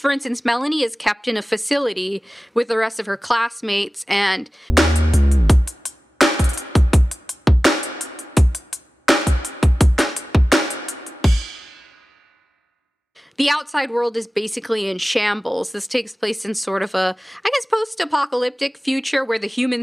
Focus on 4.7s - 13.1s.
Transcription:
4.70 5.12 D#2 medium
4.78 snare loud
4.78 closed hi-hat medium
4.96 closed hi-hat medium
5.13 5.48 C#2 medium
5.13 closed hi-hat medium
5.31 closed hi-hat soft
5.50 kick loud
5.50 closed hi-hat medium
5.67 closed hi-hat medium
5.85 closed hi-hat medium
6.21 snare loud
6.21 closed hi-hat medium
6.39 kick medium
6.39 closed hi-hat medium
6.44 closed hi-hat soft
6.49 closed hi-hat soft
6.53 closed hi-hat soft
6.57 closed hi-hat medium
6.75 kick loud
6.75 closed hi-hat soft
6.93 kick loud
6.93 closed hi-hat medium
7.11 closed hi-hat medium
7.29 closed hi-hat medium
7.47 kick loud
7.65 snare loud
7.65 closed hi-hat medium
7.83 closed hi-hat medium
8.01 closed hi-hat medium
8.19 closed hi-hat soft
8.37 kick loud
8.37 closed hi-hat medium
8.55 closed hi-hat medium
8.73 closed hi-hat medium
9.09 snare loud
9.09 closed hi-hat medium
9.27 kick medium
9.27 closed hi-hat medium
9.45 closed hi-hat medium
9.63 kick medium
9.63 closed hi-hat soft
9.81 kick loud
9.81 closed hi-hat medium
9.99 snare medium
9.99 closed hi-hat medium
10.16 closed hi-hat medium
10.35 kick medium
10.52 snare loud
10.52 closed hi-hat medium
10.70 closed hi-hat medium
10.88 closed hi-hat medium
11.06 closed hi-hat soft
11.24 kick medium
11.24 crash medium

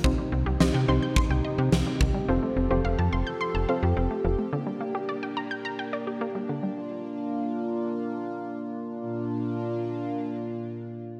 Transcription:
0.04 0.15 C2 loud
0.04 2.26 C3 medium
0.04 0.13 D#3 loud
0.04 0.44 C4 medium
0.04 4.49 C4 medium
0.04 0.44 D#4 medium
0.04 2.26 D#4 medium
0.04 0.44 G4 medium
0.04 6.73 G4 medium
0.04 0.44 C5 loud
0.04 kick loud
0.18 0.27 G3 medium
0.32 0.43 C2 loud
0.32 0.41 C4 medium
0.46 0.57 C2 loud
0.46 0.55 G4 medium
0.60 0.71 C2 loud
0.60 0.80 C4 medium
0.60 0.80 D#4 medium
0.60 0.80 G4 medium
0.60 0.80 C5 loud
0.60 0.70 D#5 medium
0.60 snare loud
0.74 0.85 C3 loud
0.74 0.84 G5 medium
0.88 0.99 C2 loud
0.88 1.69 C4 medium
0.88 1.69 D#4 medium
0.88 1.69 G4 medium
0.88 1.69 C5 loud
0.88 0.97 C6 medium
1.02 1.12 G6 medium
1.16 1.26 C6 loud
1.16 kick medium
1.30 1.41 C2 medium
1.30 1.40 G5 medium
1.45 1.54 D#5 medium
1.58 1.69 C3 loud
1.58 1.68 G4 medium
1.72 1.83 C2 loud
1.72 1.82 C4 medium
1.72 snare loud
1.87 1.96 G3 medium
2.01 2.12 C2 medium
2.01 2.10 D#3 medium
2.01 kick medium
2.15 2.24 G3 medium
2.28 2.40 F1 loud
2.28 2.38 F3 loud
2.28 4.51 F3 medium
2.28 2.59 C4 medium
2.28 2.59 F4 medium
2.28 4.51 A4 medium
2.28 2.59 A4 medium
2.28 2.59 C5 loud
2.43 2.52 A3 medium
2.56 2.68 F1 medium
2.56 2.66 C4 medium
2.70 2.82 F1 loud
2.70 3.41 C4 medium
2.70 3.41 F4 medium
2.70 2.80 G4 medium
2.70 3.41 A4 medium
2.70 3.41 C5 loud
2.84 2.96 F1 loud
2.84 2.94 F5 medium
2.98 3.10 F2 medium
2.98 3.08 A5 medium
3.12 3.24 F1 loud
3.12 3.22 C6 medium
3.27 3.36 G6 medium
3.41 3.50 C6 loud
3.55 3.66 F1 medium
3.55 3.64 A5 medium
3.69 4.29 C4 medium
3.69 4.29 F4 medium
3.69 4.29 A4 medium
3.69 4.29 C5 loud
3.69 3.78 F5 medium
3.83 3.94 F2 loud
3.83 3.92 G4 medium
3.97 4.08 F1 loud
3.97 4.06 C4 medium
4.11 4.20 A3 medium
4.25 4.36 F1 loud
4.25 4.34 F3 medium
4.39 4.48 A3 medium
4.53 4.62 D3 loud
4.53 6.75 A#3 medium
4.53 8.97 D4 medium
4.67 4.76 G3 medium
4.81 4.90 A#3 medium
4.95 5.04 G4 medium
5.09 5.18 D5 medium
5.23 5.32 G5 medium
5.37 5.46 A#5 medium
5.51 5.60 G6 medium
5.65 5.74 A#5 loud
5.79 5.88 G5 medium
5.93 6.02 D5 medium
6.07 6.16 G4 medium
6.21 6.30 A#3 medium
6.35 6.44 G3 medium
6.49 6.58 D3 medium
6.63 6.72 G3 medium
6.77 8.99 A#3 medium
6.77 8.99 F4 medium
9.01 11.20 A#2 medium
9.01 11.20 A#3 medium
9.01 11.20 D4 medium
9.01 11.20 F4 medium

